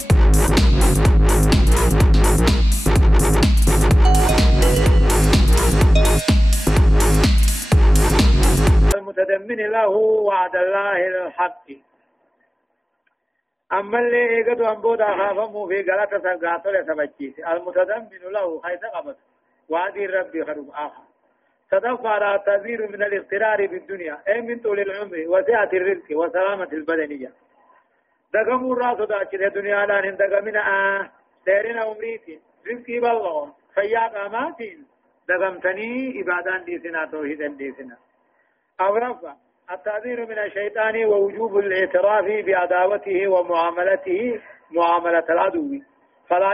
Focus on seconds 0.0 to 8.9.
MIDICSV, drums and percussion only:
0, 0, Header, 1, 2, 480
1, 0, Start_track
1, 0, Key_signature, 5, "minor"
1, 0, Tempo, 476190
1, 99, Time_signature, 4, 2, 24, 8
1, 8993, End_track
2, 0, Start_track
2, 0, Title_t, "Drums"
2, 1, Note_on_c, 9, 42, 52
2, 99, Note_off_c, 9, 42, 0
2, 99, Note_on_c, 9, 36, 115
2, 99, Note_on_c, 9, 42, 69
2, 200, Note_off_c, 9, 36, 0
2, 200, Note_off_c, 9, 42, 0
2, 339, Note_on_c, 9, 46, 106
2, 440, Note_off_c, 9, 46, 0
2, 481, Note_on_c, 9, 42, 54
2, 574, Note_on_c, 9, 38, 120
2, 579, Note_off_c, 9, 42, 0
2, 579, Note_on_c, 9, 36, 104
2, 579, Note_on_c, 9, 42, 69
2, 675, Note_off_c, 9, 38, 0
2, 680, Note_off_c, 9, 36, 0
2, 680, Note_off_c, 9, 42, 0
2, 819, Note_on_c, 9, 46, 89
2, 920, Note_off_c, 9, 46, 0
2, 961, Note_on_c, 9, 42, 54
2, 1059, Note_off_c, 9, 42, 0
2, 1059, Note_on_c, 9, 36, 118
2, 1059, Note_on_c, 9, 42, 68
2, 1160, Note_off_c, 9, 36, 0
2, 1160, Note_off_c, 9, 42, 0
2, 1299, Note_on_c, 9, 46, 96
2, 1400, Note_off_c, 9, 46, 0
2, 1441, Note_on_c, 9, 42, 56
2, 1534, Note_on_c, 9, 38, 117
2, 1539, Note_off_c, 9, 42, 0
2, 1539, Note_on_c, 9, 36, 97
2, 1539, Note_on_c, 9, 42, 69
2, 1635, Note_off_c, 9, 38, 0
2, 1640, Note_off_c, 9, 36, 0
2, 1640, Note_off_c, 9, 42, 0
2, 1681, Note_on_c, 9, 42, 52
2, 1730, Note_off_c, 9, 42, 0
2, 1730, Note_on_c, 9, 42, 69
2, 1779, Note_on_c, 9, 46, 92
2, 1831, Note_off_c, 9, 42, 0
2, 1880, Note_off_c, 9, 46, 0
2, 1921, Note_on_c, 9, 42, 53
2, 2019, Note_off_c, 9, 42, 0
2, 2019, Note_on_c, 9, 36, 122
2, 2019, Note_on_c, 9, 42, 72
2, 2120, Note_off_c, 9, 36, 0
2, 2120, Note_off_c, 9, 42, 0
2, 2157, Note_on_c, 9, 38, 37
2, 2257, Note_off_c, 9, 38, 0
2, 2259, Note_on_c, 9, 46, 107
2, 2360, Note_off_c, 9, 46, 0
2, 2401, Note_on_c, 9, 42, 55
2, 2494, Note_on_c, 9, 38, 124
2, 2499, Note_off_c, 9, 42, 0
2, 2499, Note_on_c, 9, 36, 97
2, 2499, Note_on_c, 9, 42, 72
2, 2595, Note_off_c, 9, 38, 0
2, 2600, Note_off_c, 9, 36, 0
2, 2600, Note_off_c, 9, 42, 0
2, 2739, Note_on_c, 9, 46, 89
2, 2840, Note_off_c, 9, 46, 0
2, 2881, Note_on_c, 9, 42, 55
2, 2979, Note_off_c, 9, 42, 0
2, 2979, Note_on_c, 9, 36, 112
2, 2979, Note_on_c, 9, 42, 74
2, 3080, Note_off_c, 9, 36, 0
2, 3080, Note_off_c, 9, 42, 0
2, 3219, Note_on_c, 9, 46, 102
2, 3320, Note_off_c, 9, 46, 0
2, 3361, Note_on_c, 9, 42, 54
2, 3454, Note_on_c, 9, 38, 123
2, 3459, Note_off_c, 9, 42, 0
2, 3459, Note_on_c, 9, 36, 103
2, 3459, Note_on_c, 9, 42, 71
2, 3555, Note_off_c, 9, 38, 0
2, 3560, Note_off_c, 9, 36, 0
2, 3560, Note_off_c, 9, 42, 0
2, 3601, Note_on_c, 9, 42, 53
2, 3650, Note_off_c, 9, 42, 0
2, 3650, Note_on_c, 9, 42, 71
2, 3699, Note_on_c, 9, 46, 85
2, 3751, Note_off_c, 9, 42, 0
2, 3800, Note_off_c, 9, 46, 0
2, 3841, Note_on_c, 9, 42, 57
2, 3939, Note_off_c, 9, 42, 0
2, 3939, Note_on_c, 9, 36, 126
2, 3939, Note_on_c, 9, 42, 71
2, 4040, Note_off_c, 9, 36, 0
2, 4040, Note_off_c, 9, 42, 0
2, 4179, Note_on_c, 9, 46, 107
2, 4179, Note_on_c, 9, 51, 79
2, 4280, Note_off_c, 9, 46, 0
2, 4280, Note_off_c, 9, 51, 0
2, 4322, Note_on_c, 9, 42, 56
2, 4414, Note_on_c, 9, 38, 127
2, 4419, Note_off_c, 9, 42, 0
2, 4419, Note_on_c, 9, 36, 110
2, 4419, Note_on_c, 9, 42, 68
2, 4515, Note_off_c, 9, 38, 0
2, 4520, Note_off_c, 9, 36, 0
2, 4520, Note_off_c, 9, 42, 0
2, 4659, Note_on_c, 9, 46, 91
2, 4659, Note_on_c, 9, 51, 81
2, 4760, Note_off_c, 9, 46, 0
2, 4760, Note_off_c, 9, 51, 0
2, 4801, Note_on_c, 9, 42, 55
2, 4899, Note_off_c, 9, 42, 0
2, 4899, Note_on_c, 9, 36, 121
2, 4899, Note_on_c, 9, 42, 74
2, 5000, Note_off_c, 9, 36, 0
2, 5000, Note_off_c, 9, 42, 0
2, 5139, Note_on_c, 9, 46, 107
2, 5139, Note_on_c, 9, 51, 77
2, 5240, Note_off_c, 9, 46, 0
2, 5240, Note_off_c, 9, 51, 0
2, 5281, Note_on_c, 9, 42, 56
2, 5374, Note_on_c, 9, 38, 125
2, 5379, Note_off_c, 9, 42, 0
2, 5379, Note_on_c, 9, 36, 108
2, 5379, Note_on_c, 9, 42, 70
2, 5475, Note_off_c, 9, 38, 0
2, 5480, Note_off_c, 9, 36, 0
2, 5480, Note_off_c, 9, 42, 0
2, 5521, Note_on_c, 9, 42, 53
2, 5570, Note_off_c, 9, 42, 0
2, 5570, Note_on_c, 9, 42, 68
2, 5619, Note_on_c, 9, 46, 93
2, 5619, Note_on_c, 9, 51, 80
2, 5671, Note_off_c, 9, 42, 0
2, 5719, Note_off_c, 9, 46, 0
2, 5719, Note_off_c, 9, 51, 0
2, 5761, Note_on_c, 9, 42, 53
2, 5859, Note_off_c, 9, 42, 0
2, 5859, Note_on_c, 9, 36, 127
2, 5859, Note_on_c, 9, 42, 70
2, 5959, Note_off_c, 9, 42, 0
2, 5960, Note_off_c, 9, 36, 0
2, 6099, Note_on_c, 9, 46, 107
2, 6099, Note_on_c, 9, 51, 77
2, 6200, Note_off_c, 9, 46, 0
2, 6200, Note_off_c, 9, 51, 0
2, 6241, Note_on_c, 9, 42, 53
2, 6334, Note_on_c, 9, 38, 127
2, 6339, Note_off_c, 9, 42, 0
2, 6339, Note_on_c, 9, 36, 112
2, 6339, Note_on_c, 9, 42, 68
2, 6435, Note_off_c, 9, 38, 0
2, 6440, Note_off_c, 9, 36, 0
2, 6440, Note_off_c, 9, 42, 0
2, 6579, Note_on_c, 9, 46, 97
2, 6579, Note_on_c, 9, 51, 77
2, 6680, Note_off_c, 9, 46, 0
2, 6680, Note_off_c, 9, 51, 0
2, 6721, Note_on_c, 9, 42, 51
2, 6819, Note_off_c, 9, 42, 0
2, 6819, Note_on_c, 9, 36, 124
2, 6819, Note_on_c, 9, 42, 71
2, 6920, Note_off_c, 9, 36, 0
2, 6920, Note_off_c, 9, 42, 0
2, 7059, Note_on_c, 9, 46, 112
2, 7059, Note_on_c, 9, 51, 73
2, 7160, Note_off_c, 9, 46, 0
2, 7160, Note_off_c, 9, 51, 0
2, 7201, Note_on_c, 9, 42, 53
2, 7293, Note_on_c, 9, 38, 127
2, 7299, Note_off_c, 9, 42, 0
2, 7299, Note_on_c, 9, 36, 112
2, 7299, Note_on_c, 9, 42, 66
2, 7394, Note_off_c, 9, 38, 0
2, 7399, Note_off_c, 9, 42, 0
2, 7400, Note_off_c, 9, 36, 0
2, 7441, Note_on_c, 9, 42, 52
2, 7490, Note_off_c, 9, 42, 0
2, 7490, Note_on_c, 9, 42, 68
2, 7539, Note_on_c, 9, 46, 102
2, 7539, Note_on_c, 9, 51, 75
2, 7590, Note_off_c, 9, 42, 0
2, 7640, Note_off_c, 9, 46, 0
2, 7640, Note_off_c, 9, 51, 0
2, 7681, Note_on_c, 9, 42, 56
2, 7779, Note_off_c, 9, 42, 0
2, 7779, Note_on_c, 9, 36, 126
2, 7779, Note_on_c, 9, 42, 66
2, 7879, Note_off_c, 9, 42, 0
2, 7880, Note_off_c, 9, 36, 0
2, 8019, Note_on_c, 9, 46, 114
2, 8019, Note_on_c, 9, 51, 76
2, 8120, Note_off_c, 9, 46, 0
2, 8120, Note_off_c, 9, 51, 0
2, 8161, Note_on_c, 9, 42, 52
2, 8254, Note_on_c, 9, 38, 123
2, 8259, Note_off_c, 9, 42, 0
2, 8259, Note_on_c, 9, 36, 111
2, 8259, Note_on_c, 9, 42, 65
2, 8355, Note_off_c, 9, 38, 0
2, 8360, Note_off_c, 9, 36, 0
2, 8360, Note_off_c, 9, 42, 0
2, 8499, Note_on_c, 9, 46, 102
2, 8499, Note_on_c, 9, 51, 77
2, 8600, Note_off_c, 9, 46, 0
2, 8600, Note_off_c, 9, 51, 0
2, 8641, Note_on_c, 9, 42, 51
2, 8739, Note_off_c, 9, 42, 0
2, 8739, Note_on_c, 9, 36, 121
2, 8739, Note_on_c, 9, 42, 69
2, 8840, Note_off_c, 9, 36, 0
2, 8840, Note_off_c, 9, 42, 0
2, 8993, End_track
0, 0, End_of_file